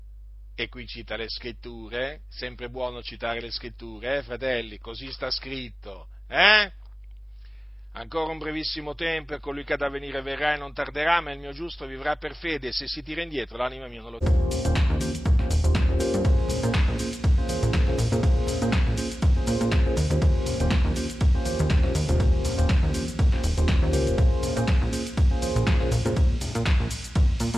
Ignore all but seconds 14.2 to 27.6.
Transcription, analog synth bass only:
14.20 14.47 D#1 medium
14.65 14.73 D#1 medium
14.90 14.98 D#2 loud
15.26 15.36 A#1 loud
15.40 15.48 D#1 soft
15.50 15.61 D#1 medium
15.64 15.88 D#1 medium
15.89 15.97 D#1 loud
16.00 16.11 G2 soft
16.14 16.22 G2 medium
16.25 16.35 A#1 loud
16.63 16.71 A#2 medium
16.88 16.96 A#1 loud
17.63 17.71 A#1 medium
17.73 17.84 A#2 medium
17.98 18.08 A#1 medium
18.12 18.43 A#2 medium
18.62 18.70 A#2 medium
18.87 18.95 A#1 loud
19.23 19.33 F2 loud
19.36 19.45 A#2 soft
19.47 19.57 A#2 medium
19.61 19.92 A#2 medium
19.97 20.07 D#2 medium
20.10 20.18 D#2 medium
20.22 20.32 D#2 loud
20.60 20.68 D#1 medium
20.85 20.93 D#2 loud
21.60 21.68 D#2 medium
21.70 21.80 D#1 loud
21.95 22.05 D#2 medium
22.09 22.40 D#1 medium
22.58 22.67 D#1 medium
22.83 22.91 D#2 loud
23.19 23.29 A#1 loud
23.33 23.42 D#1 soft
23.44 23.54 D#1 medium
23.58 23.82 D#1 medium
23.83 23.95 D#2 loud
23.94 24.09 C#2 medium
24.07 24.15 D#1 medium
24.18 24.28 A#1 loud
24.57 24.65 A#2 medium
24.82 24.90 A#1 loud
25.56 25.64 A#1 loud
25.67 25.77 A#2 loud
25.92 26.02 A#1 medium
26.06 26.37 A#2 medium
26.55 26.63 A#2 medium
26.80 26.88 A#1 loud
27.16 27.26 F2 loud
27.29 27.38 A#2 soft
27.40 27.50 A#2 medium
27.54 27.58 A#2 medium

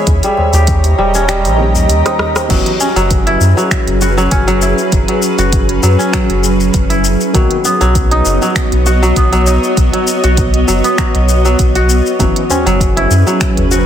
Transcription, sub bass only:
0.07 0.21 D#2 loud
0.53 0.94 D#2 medium
0.98 1.46 D#1 medium
1.45 1.90 A#1 medium
1.89 2.03 D#2 medium
2.50 2.64 F#1 loud
2.96 3.37 F#1 medium
3.40 3.54 F#2 medium
3.87 4.28 F#1 loud
4.32 4.74 F#1 medium
4.92 5.06 F#1 loud
5.38 5.79 F#1 medium
5.83 5.97 F#2 medium
6.29 6.70 F#1 medium
6.74 7.16 F#1 medium
7.35 7.48 B1 loud
7.81 8.22 B1 medium
8.26 8.39 F#1 medium
8.72 9.13 B1 medium
9.16 9.59 B1 medium
9.77 9.91 B1 loud
10.24 10.64 B1 medium
10.69 10.82 F#1 medium
11.15 11.55 B1 medium
11.59 12.01 B1 medium
12.20 12.33 F#1 loud
12.66 13.07 F#1 medium
13.10 13.24 F#2 medium
13.57 13.86 F#1 loud

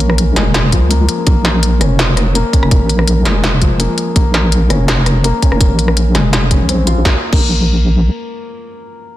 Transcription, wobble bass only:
0.00 0.38 A#1 medium
0.36 0.72 F1 loud
0.73 1.08 C#2 medium
1.27 1.83 A#1 medium
1.81 2.43 F1 loud
2.63 2.82 F1 medium
2.81 3.27 A#1 medium
3.26 3.88 F1 loud
4.16 4.72 A#1 medium
4.70 5.33 F1 loud
5.52 5.72 F1 medium
5.70 6.16 A#1 medium
6.15 6.62 F1 loud
6.60 6.71 C#2 loud
6.69 7.04 A#1 loud
7.05 7.15 A#1 medium
7.33 8.10 A#1 medium

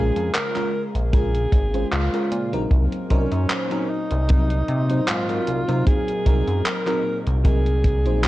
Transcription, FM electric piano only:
0.00 0.50 G#3 medium
0.00 0.50 C#4 medium
0.00 0.50 F4 medium
0.00 0.51 A#4 loud
0.55 0.69 G#3 medium
0.55 0.70 C#4 medium
0.55 0.70 F4 medium
0.55 0.70 A#4 loud
1.12 1.29 G#3 medium
1.12 1.30 C#4 medium
1.12 1.30 F4 medium
1.12 1.30 A#4 loud
1.73 2.08 G#3 medium
1.73 2.08 C#4 medium
1.73 2.08 F4 medium
1.73 2.09 C5 medium
2.13 2.47 G#3 medium
2.13 2.48 C#4 medium
2.13 2.48 F4 medium
2.13 2.48 A#4 medium
2.52 3.06 F#3 medium
2.52 3.06 C4 medium
2.52 3.06 D#4 medium
2.52 3.07 A#4 loud
3.10 3.66 F#3 medium
3.10 3.66 D#4 medium
3.10 3.67 A#4 loud
3.10 3.66 C5 medium
3.71 3.85 F#3 medium
3.71 3.85 C4 medium
3.71 3.86 D#4 medium
3.71 3.86 A#4 loud
4.28 4.45 F#3 medium
4.28 4.45 C4 medium
4.28 4.46 D#4 medium
4.28 4.46 A#4 loud
4.89 5.24 F#3 medium
4.89 5.24 C4 medium
4.89 5.24 D#4 medium
4.89 5.24 C5 medium
5.28 5.63 F#3 medium
5.28 5.63 C4 medium
5.28 5.64 D#4 medium
5.28 5.64 A#4 medium
5.67 6.21 F#3 medium
5.67 6.22 C4 medium
5.67 6.22 D#4 medium
5.67 6.22 A#4 loud
6.25 6.81 F#3 medium
6.25 6.82 C4 medium
6.25 6.82 D#4 medium
6.25 6.82 A#4 loud
6.86 7.01 F#3 medium
6.86 7.01 C4 medium
6.86 7.01 D#4 medium
6.86 7.02 A#4 loud
7.44 7.61 F#3 medium
7.44 7.61 C4 medium
7.44 7.62 D#4 medium
7.44 7.62 A#4 medium
8.05 8.28 F#3 medium
8.05 8.28 C4 medium
8.05 8.28 D#4 medium
8.05 8.28 C5 medium

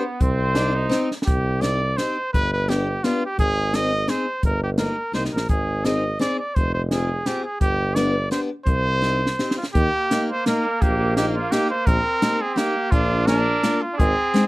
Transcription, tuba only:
0.20 0.90 C2 medium
1.27 1.97 C2 medium
2.34 3.02 G1 medium
3.38 4.06 G#1 medium
4.43 4.89 G1 medium
5.13 5.31 C2 medium
5.33 5.48 A#1 medium
5.49 6.19 G#1 medium
6.57 7.25 F1 medium
7.61 8.30 G1 medium
8.66 9.37 C2 medium
9.75 9.88 D#2 loud
10.82 11.50 A#1 medium
11.87 12.00 A#1 loud
12.92 13.62 A#1 medium
13.99 14.12 G#1 loud

